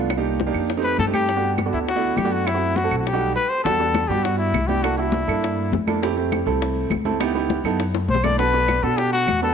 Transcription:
Already playing: C2
0.10 high bongo, high conga, claves
0.17 A#3 D4 D#4 G4
0.25 high bongo, high conga
0.40 high bongo, high conga
0.47 A#3 D4 D#4 G4
0.54 F2, high bongo, high conga, claves
0.70 high bongo, high conga
0.77 A3 C4 D#4 G4
0.83 B4, high conga
0.98 G2 A4, high bongo, low bongo, high conga
1.07 A3 C4 D#4 G4
1.14 G4, high bongo, high conga, claves
1.28 high bongo, high conga
1.36 A3 B3 D4 F#4
1.43 high bongo, high conga
1.58 high bongo, high conga, claves
1.66 A3 B3 D4 F#4
1.73 D2 E4, high bongo, high conga
1.88 F#4, high bongo, high conga
1.96 A3 B3 D4 E4
2.02 high conga
2.17 F#2 G4, high bongo, low bongo, high conga, claves
2.25 A3 B3 D4 F#4
2.32 F#4, high bongo
2.47 E4, high bongo, high conga, claves
2.54 A3 C4 E4 F#4
2.62 high bongo, high conga
2.76 F#4, high bongo, high conga
2.84 A3 C4 E4 A4
2.91 B1, high bongo, high conga, claves
2.99 F#4
3.06 G4, high bongo, high conga
3.13 G3 A3 D#4 F#4
3.21 high conga
3.35 B4
3.49 C5
3.64 E2 G3 B3 D4 F#4 A4, high bongo, high conga
3.80 G3 B3 D4 F#4, high bongo, high conga
3.94 high bongo, high conga, claves
4.08 G2 G3 B3 D4 F#4 G4, high bongo, high conga
4.24 F#4, high bongo, high conga
4.38 E4, high conga
4.53 C2, high bongo, low bongo, high conga, claves
4.67 G3 B3 D4 E4 G4, high bongo, high conga
4.83 A#3 D4 E4 F#4 A4, high bongo, claves
4.98 A#3 D4 E4 F#4, high bongo, high conga
5.12 high bongo, high conga
5.27 G2 A#3 D4 E4 A4, high bongo, high conga, claves
5.43 high bongo, high conga
5.58 high conga
5.72 F2, high bongo, low bongo, high conga
5.87 A#3 D4 E4 A4, high bongo, high conga, claves
6.02 A3 C4 E4 G4, high bongo
6.17 A3 C4 E4 G4, high bongo, high conga
6.32 high bongo, high conga, claves
6.46 C2 A3 C4 E4 A4, high bongo, high conga
6.62 high bongo, high conga
6.76 high conga
6.90 C#2, high bongo, low bongo, high conga, claves
7.05 A3 C4 E4 A4, high bongo, high conga
7.20 B3 D#4 E4 G4, high bongo, high conga, claves
7.35 B3 D#4 E4 G4, high bongo, high conga
7.50 high bongo, high conga
7.64 F#2 B3 D#4 E4 A4, high bongo, high conga, claves
7.80 high bongo, high conga
7.94 high bongo, high conga
8.08 B1 C5, high conga
8.15 low bongo
8.24 A#3 D4 E4 A4 D5, low bongo, high conga, claves
8.38 B3 D4 F#4 A4 B4, high bongo
8.53 B3 D4 F#4 A4, high bongo, high conga
8.68 high bongo, high conga, claves
8.83 B2 B3 D4 F#4 A4, high bongo, high conga
8.97 G4, high bongo, high conga
9.13 F#4, high conga
9.27 E2, high bongo, low bongo, high conga, claves
9.42 B3 D4 F#4 A4 B4, high bongo

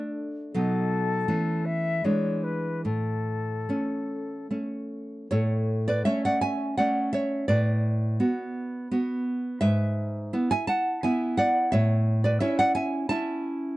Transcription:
Already playing: A3 D4
0.53 B2 F#3 D#4 A4
1.28 E3 A3 C#4
1.65 E5
2.04 E3 G#3 D4 C#5
2.43 B4
2.84 A2 A4
3.69 A3 C#4
4.51 A3 C#4
5.31 A2 A4 C#5
5.88 B4 D5
6.05 A3 C#4 C#5 E5
6.25 D5 F#5
6.41 E5 G#5
6.77 A3 C#4 D5 F#5
7.13 C#5 E5
7.48 A2 B4 D5
8.20 B3 F#4
8.91 B3 F#4
9.61 G#2 B4 E5
10.33 B3 E4
10.51 E5 G#5
10.67 F#5 A5
11.03 B3 E4 E5 G#5
11.37 D5 F#5
11.72 A2 C#5 E5
12.24 B4 D5
12.40 C#4 E4 C#5 E5
12.59 D5 F#5
12.75 E5 G#5
13.09 C#4 E4 E5 A5

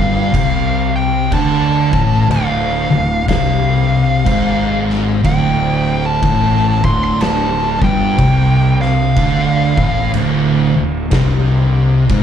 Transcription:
Already playing: G1 G2 F5
0.33 C2 C3, kick, crash
0.96 G5
1.31 D2 D3 A5, kick, crash
1.91 A1 A2, kick
2.28 D1 D2 F5, crash
2.90 D1 D2
3.27 C2 C3 F5, kick, snare, crash
4.25 G#1 G#2, kick, crash
4.90 snare
5.23 D1 D2 G5, kick, crash
6.06 A5
6.22 A1 A2, kick, crash
6.83 D1 D2 C6, kick
7.04 C6
7.21 A5, snare, crash
7.81 G1 G2 G5, kick
8.18 C2 C3, kick, crash
8.81 F5, snare
9.17 D2 D3, kick, crash
9.77 A1 A2, kick
10.14 D1 D2, crash
10.76 D1 D2
11.11 C2 C3, kick, snare, crash
12.09 G#1 G#2, kick, crash

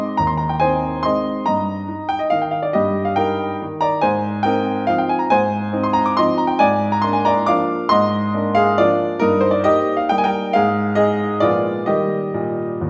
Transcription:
Already playing: G#3 C4 D#4 D#5 C6
0.17 D#2 A#5
0.27 C6
0.37 A#5
0.49 G5
0.60 C4 D#4 C5 G#5
1.03 G#3 C4 D#4 D#5 C6
1.46 G2 D#5 A#5
1.88 D#4
2.09 G5
2.19 D#5
2.30 D#3 D#4 F5
2.42 G5
2.51 F5
2.63 D5
2.73 G2 G4 D#5
3.05 F5
3.16 D#4 A#4 G5
3.62 D#3 D#4
3.81 D5 A#5
4.01 G#2 C5 G#5
4.43 C4 D#4 A#4 G5
4.87 F3 C4 D#4 F5
4.98 G5
5.09 G#5
5.19 A#5
5.30 G#2 C5 G#5
5.73 C4 D#4
5.83 C6
5.93 A#5
6.06 D6
6.17 F3 C4 D#4 D#5 C6
6.38 A#5
6.47 G5
6.59 G#2 D5 G#5
6.92 A#5
7.02 A#3 D4 C6
7.13 G#5
7.25 D5 A#5
7.46 F3 A#3 D4 F5 D6
7.89 G#2 D#5 C6
8.34 A#3 D4
8.55 G#4 F5
8.78 F3 A#3 D4 F4 D5
9.20 G2 D#4 A#4
9.41 C5
9.51 D5
9.64 A#3 D#4 G4 D#5
9.97 F5
10.09 G3 A#3 D#4 G5
10.18 G#5
10.24 A#4 G5
10.53 G#2 G#4 F5
10.95 G#3 D#4 G#4 D#5
11.40 A#2 F3 G#3 F4 D5
11.44 B3
11.86 D#3 G3 A#3 G4 D#5
12.34 A#2
12.81 D#2

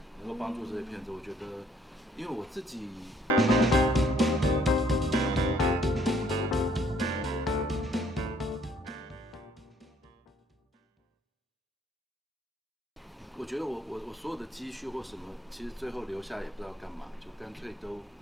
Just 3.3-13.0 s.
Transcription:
Already playing: G2 G3 C4 D#4 D#5
3.37 A2, snare
3.49 A#1 F2 C4 D#4 G4 C5 D#5, snare
3.61 B1, snare
3.71 C2 C3 G3 C4 D#4 G4 C5, kick, closed hi-hat
3.95 C2 C4 D#4 G4 C5, kick, snare, closed hi-hat
4.19 D#2 C4 D#4 G4 C5, snare, closed hi-hat
4.42 D2 A#2 C4 D#4 G4 C5, kick, closed hi-hat
4.66 C2 C4 D#4 G4 C5, kick, closed hi-hat
4.78 closed hi-hat
4.89 C4 D#4 G4 C5, kick, closed hi-hat
5.01 D#2, closed hi-hat
5.12 C2 G2 C4 D#4 G4 C5, snare, closed hi-hat
5.36 E1 G2 C4 D#4 G4 C5, kick, snare, closed hi-hat
5.58 F1 F2 A3 C4 F4 G4 A4, kick, closed hi-hat
5.83 F1 C4 F4 G4 A4, kick, closed hi-hat
5.95 snare
6.05 A1 C4 F4 G4 A4, snare, closed hi-hat
6.29 G1 A2 C4 F4 G4 A4, closed hi-hat
6.51 F1 C4 F4 G4 A4, kick, closed hi-hat
6.75 C4 A4, kick, closed hi-hat
6.87 A1
6.99 F1 G2 D#4 C5, snare, closed hi-hat
7.22 C#2 F2 C4 A4, closed hi-hat
7.46 D2 F3 A3 D4 F4 A4, kick, closed hi-hat
7.69 D2 A3 D4 F4 A4, kick, snare, closed hi-hat
7.82 snare
7.92 F2 A3 D4 F4 A4, snare, closed hi-hat
8.16 D#2 A2 A3 D4 F4 A4, kick, closed hi-hat
8.40 D2 A3 D4 F4 A4, kick, closed hi-hat
8.52 closed hi-hat
8.63 G5, kick, closed hi-hat
8.76 F2
8.86 D2 G2 A4 F5, snare, closed hi-hat
9.10 A1 G2 F4 D5, kick, open hi-hat
9.33 A#1 A#2 G3 A#3 D4 F4 G4, kick, closed hi-hat
9.56 A#1 A#3 D4 F4 G4, kick, snare, closed hi-hat
9.69 snare
9.80 D2 A#3 D4 F4 G4, snare, closed hi-hat
10.03 C2 A#2 A#3 D4 F4 G4, kick, closed hi-hat
10.26 A#1 A#3 D4 F4 G4, kick, closed hi-hat
10.38 closed hi-hat
10.49 A#3 D4 F4 G4, kick, closed hi-hat
10.62 C2
10.72 A#1 G2 A#3 D4 F4 G4, snare, closed hi-hat
10.97 A1 F2 A#3 D4 F4 G4, kick, open hi-hat

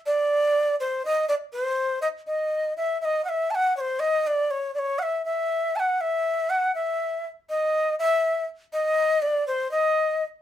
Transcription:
0.06 D5
0.80 C5
1.05 D#5
1.28 D5
1.53 C5
2.02 D#5
2.27 D#5
2.77 E5
3.01 D#5 E5
3.24 F#5
3.29 E5
3.50 A5
3.55 F#5
3.77 C5 C#5
4.00 D#5
4.27 D5
4.51 C#5
4.74 D5
4.79 C#5
4.99 E5 F#5
5.25 E5
5.76 F#5 A5
6.01 E5
6.50 F#5
6.75 E5
7.49 D#5
7.99 E5
8.73 D#5
9.22 D5
9.47 C5
9.71 D#5

